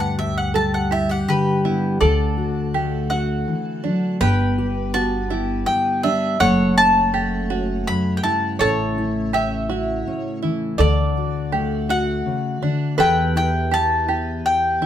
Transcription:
0.00 1.23 D2 medium
0.00 1.97 G2 medium
0.00 0.18 G4 medium
0.00 0.53 B4 medium
0.00 0.17 F#5 medium
0.19 0.54 G4 medium
0.19 0.35 E5 medium
0.38 0.54 F#5 medium
0.54 1.97 G3 medium
0.54 0.91 G4 medium
0.54 0.90 A4 medium
0.54 0.72 A5 medium
0.74 0.90 F#5 medium
0.91 1.09 E4 medium
0.91 1.63 G4 medium
0.91 1.09 E5 medium
1.09 2.01 G4 medium
1.09 1.27 F#5 medium
1.28 1.97 D3 medium
1.28 1.97 G4 medium
1.28 2.00 B4 medium
1.65 1.97 B3 medium
1.65 2.00 E4 medium
2.01 3.44 D2 medium
2.01 4.16 D3 medium
2.01 6.36 D3 medium
2.01 4.19 A3 medium
2.01 4.17 A4 medium
2.01 2.73 A4 medium
2.01 3.07 D5 medium
2.01 4.19 F#5 medium
2.37 3.10 F#4 medium
2.74 4.21 A3 medium
2.74 3.10 G4 medium
3.10 3.83 F#4 medium
3.10 4.16 F#4 medium
3.10 4.16 F#5 medium
3.48 3.84 E3 medium
3.84 4.21 F#3 medium
3.84 4.20 D4 medium
4.20 5.63 G1 loud
4.20 6.36 G2 medium
4.20 6.38 G3 medium
4.20 6.38 B3 medium
4.20 4.93 G4 medium
4.20 6.47 B4 loud
4.20 4.94 G5 loud
4.58 5.30 G4 medium
4.94 5.67 B3 medium
4.94 5.30 F#4 medium
4.94 5.63 A5 loud
5.30 6.02 E4 medium
5.30 6.36 G4 medium
5.66 6.36 B3 medium
5.66 6.01 G5 loud
6.03 6.36 G3 medium
6.03 6.40 D4 medium
6.03 6.38 E5 medium
6.40 7.83 F#1 loud
6.40 7.86 F#2 medium
6.40 10.75 C#3 medium
6.40 12.94 A3 medium
6.40 7.12 A4 medium
6.40 8.58 C#5 loud
6.40 8.57 F#5 medium
6.40 6.77 F#5 loud
6.78 7.51 C#4 medium
6.78 7.87 A5 loud
7.14 9.34 A3 medium
7.14 7.49 G4 medium
7.50 8.97 C#4 medium
7.50 8.22 F#4 medium
7.87 8.23 F#2 medium
7.87 8.17 B5 loud
8.17 8.23 G5 medium
8.23 8.60 G2 medium
8.23 8.59 E4 medium
8.23 8.59 A5 medium
8.59 10.02 A1 medium
8.59 10.79 A2 medium
8.59 10.78 E4 medium
8.59 9.32 A4 medium
8.59 10.38 C#5 medium
8.59 9.36 A5 loud
8.98 9.70 E4 medium
9.33 10.06 C#4 medium
9.33 9.69 G4 medium
9.33 10.03 E5 medium
9.69 10.76 E4 medium
9.69 10.41 F#4 medium
10.07 10.75 C#4 medium
10.42 10.79 E3 medium
10.42 10.78 E4 medium
10.78 12.21 D2 medium
10.78 12.25 D3 medium
10.78 11.51 A4 medium
10.78 13.05 D5 loud
10.78 11.93 D5 medium
10.78 12.96 F#5 medium
11.17 11.89 F#4 medium
11.52 12.99 A3 medium
11.52 11.88 G4 medium
11.89 12.61 F#4 medium
11.89 12.95 F#4 medium
11.89 12.95 F#5 medium
12.26 12.61 C#3 medium
12.62 12.98 D3 medium
12.62 12.98 D4 medium
12.98 14.80 E2 medium
12.98 14.41 E2 medium
12.98 14.85 E3 medium
12.98 14.85 B3 medium
12.98 14.85 G4 medium
12.98 13.70 A4 medium
12.98 14.85 B4 loud
12.98 13.36 G5 loud
13.36 14.07 E4 medium
13.36 13.73 G5 loud
13.71 14.85 B3 medium
13.71 14.07 G4 medium
13.71 14.45 A5 loud
14.08 14.85 E4 medium
14.08 14.80 G4 medium
14.46 14.85 G5 loud
14.81 14.85 E2 medium
14.81 14.85 E4 medium

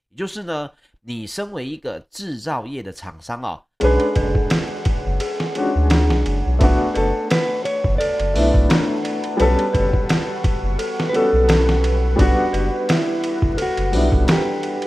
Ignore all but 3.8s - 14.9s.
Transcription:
3.80 3.98 B1 loud
3.80 5.51 G#3 medium
3.80 5.52 C#4 medium
3.80 5.53 D4 medium
3.80 6.23 G#4 medium
3.80 6.58 C#5 medium
3.80 6.56 F#5 medium
3.80 6.58 G#5 medium
3.80 ride medium
3.84 5.53 B4 loud
4.00 ride soft
4.16 4.33 F#1 loud
4.16 5.17 B4 medium
4.16 kick medium
4.16 ride medium
4.35 kick loud
4.50 snare loud
4.50 ride medium
4.85 kick loud
4.85 ride medium
5.06 5.19 F#1 loud
5.20 5.54 G#4 medium
5.20 ride medium
5.40 snare soft
5.55 5.75 G#3 medium
5.55 5.76 C#4 medium
5.55 5.76 D4 medium
5.55 5.76 F#4 medium
5.55 ride medium
5.75 6.12 D2 loud
5.90 6.24 D4 loud
5.90 snare loud
5.90 ride medium
6.10 6.24 B1 medium
6.10 snare soft
6.26 6.42 F#1 loud
6.26 ride medium
6.46 6.59 B1 medium
6.59 6.77 B1 loud
6.59 8.30 A3 medium
6.59 8.31 B3 medium
6.59 8.32 D4 medium
6.59 14.87 B4 medium
6.59 14.87 F#5 medium
6.59 9.37 A5 medium
6.59 kick loud
6.59 ride medium
6.63 8.32 F#4 medium
6.94 7.12 F#1 medium
6.94 7.31 A4 medium
6.94 7.96 B4 medium
6.94 ride medium
7.30 7.65 B4 medium
7.30 snare loud
7.30 ride loud
7.65 7.98 C#5 loud
7.65 ride medium
7.84 7.98 F#1 loud
7.84 kick medium
7.98 8.33 A4 medium
7.98 9.35 D5 loud
7.98 ride medium
8.19 8.36 F#1 medium
8.19 ride soft
8.33 8.51 B1 loud
8.33 9.35 A3 medium
8.33 9.36 B3 medium
8.33 9.36 D4 medium
8.33 open hi-hat medium
8.38 9.37 E4 medium
8.54 8.68 B1 medium
8.54 kick medium
8.69 9.03 D4 loud
8.69 snare loud
8.69 ride medium
9.05 ride medium
9.24 ride soft
9.37 9.56 B1 loud
9.37 11.09 G3 medium
9.37 11.10 B3 medium
9.37 11.10 C#4 medium
9.37 10.40 B4 medium
9.37 12.16 G5 medium
9.37 12.16 C#6 medium
9.37 ride medium
9.42 11.11 A4 loud
9.59 ride soft
9.73 9.91 F#1 loud
9.73 10.75 B4 medium
9.73 kick medium
9.73 ride medium
9.93 kick medium
10.09 snare loud
10.09 ride medium
10.44 kick loud
10.44 ride medium
10.62 10.77 F#1 loud
10.79 11.12 A4 medium
10.79 ride medium
11.00 snare medium
11.09 11.33 G3 medium
11.09 11.15 B4 medium
11.14 11.34 B3 medium
11.14 11.34 C#4 medium
11.14 11.34 F#4 medium
11.14 12.23 A4 loud
11.14 ride medium
11.32 12.15 B1 loud
11.48 11.81 C#4 loud
11.48 snare loud
11.48 ride medium
11.69 snare medium
11.84 ride medium
12.16 12.35 B1 loud
12.16 13.88 G3 medium
12.16 13.88 B3 medium
12.16 13.89 D4 medium
12.16 kick loud
12.16 ride medium
12.20 13.90 F#4 loud
12.20 12.85 F#4 loud
12.53 12.70 F#1 medium
12.53 13.55 B4 medium
12.53 ride medium
12.89 13.56 E4 medium
12.89 snare loud
12.89 ride medium
13.24 ride medium
13.42 13.56 F#1 loud
13.42 kick loud
13.57 13.91 A4 medium
13.57 ride medium
13.62 14.32 F#4 medium
13.77 13.95 F#1 medium
13.77 ride soft
13.92 14.10 B1 loud
13.92 14.87 G3 medium
13.92 14.87 B3 medium
13.92 14.87 D4 medium
13.92 14.87 E4 medium
13.92 open hi-hat medium
14.12 14.26 B1 loud
14.12 kick loud
14.27 14.61 D4 loud
14.27 snare loud
14.27 ride medium
14.32 14.87 G4 loud
14.63 ride medium
14.82 ride soft

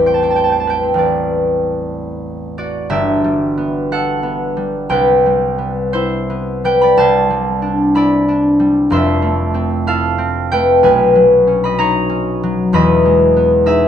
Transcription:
0.00 0.93 A1 medium
0.00 2.91 E2 medium
0.00 0.94 G3 medium
0.00 2.60 B3 medium
0.00 0.82 C4 medium
0.00 1.77 D4 medium
0.00 0.21 G4 medium
0.00 2.74 A4 medium
0.00 0.66 B4 medium
0.00 0.97 D5 loud
0.06 0.36 C5 medium
0.06 0.18 G5 medium
0.14 0.26 A5 medium
0.22 0.48 G4 medium
0.22 0.34 G5 medium
0.30 0.42 A5 medium
0.36 2.93 C5 medium
0.36 0.49 G5 medium
0.44 0.57 A5 medium
0.50 2.90 G4 soft
0.50 0.65 G5 medium
0.60 0.73 A5 medium
0.67 0.97 B4 medium
0.67 4.60 G5 medium
0.83 0.95 C4 medium
0.94 2.89 A1 medium
0.94 3.23 G3 soft
0.94 2.91 C4 medium
0.94 4.88 B4 soft
0.98 2.57 D5 medium
2.58 4.95 F#4 medium
2.58 3.14 D5 medium
2.90 4.94 G1 medium
2.90 6.81 G4 medium
2.90 4.61 E5 loud
3.24 4.55 G3 medium
3.58 4.22 B3 medium
3.92 4.95 A4 medium
3.92 4.94 F#5 loud
4.23 5.57 B3 medium
4.57 5.25 G3 medium
4.89 6.96 C2 medium
4.89 6.64 B4 medium
4.89 6.64 G5 loud
5.26 6.63 G3 medium
5.58 6.29 B3 medium
5.93 7.94 E4 medium
5.93 6.98 C5 loud
6.30 8.93 B3 medium
6.64 7.29 G3 medium
6.64 8.93 B4 medium
6.64 8.93 G5 loud
6.81 7.95 D5 medium
6.81 7.09 B5 loud
6.97 8.93 C2 loud
6.97 10.86 C5 loud
6.97 8.62 A5 loud
7.30 8.58 G3 medium
7.62 8.27 D4 medium
7.95 9.86 E4 medium
7.95 8.94 D5 medium
7.95 8.93 B5 loud
8.28 8.94 D4 medium
8.60 8.93 G3 medium
8.90 10.85 F1 medium
8.90 10.86 F2 loud
8.90 10.87 E5 loud
8.90 10.86 C6 loud
9.22 10.51 A3 medium
9.54 10.17 C4 medium
9.87 10.86 E4 medium
9.87 10.86 A4 loud
9.87 10.86 F5 loud
10.18 10.85 C4 medium
10.52 10.86 A3 medium
10.52 10.83 B4 medium
10.52 11.05 G5 loud
10.83 12.75 B1 medium
10.83 13.87 B4 medium
10.83 12.17 G#5 loud
11.15 12.42 F#3 medium
11.47 12.08 C#4 medium
11.64 12.74 D#5 loud
11.64 11.90 B5 loud
11.79 13.65 D#4 medium
11.79 12.75 C#5 loud
11.79 12.75 A#5 loud
12.10 12.75 C#4 medium
12.43 12.76 F#3 medium
12.73 13.87 E1 medium
12.73 13.87 E2 loud
12.73 13.87 D#5 loud
12.73 13.87 B5 loud
13.05 13.87 G#3 medium
13.37 13.87 B3 medium
13.66 13.87 D#4 medium
13.66 13.87 G#4 medium
13.66 13.87 E5 loud

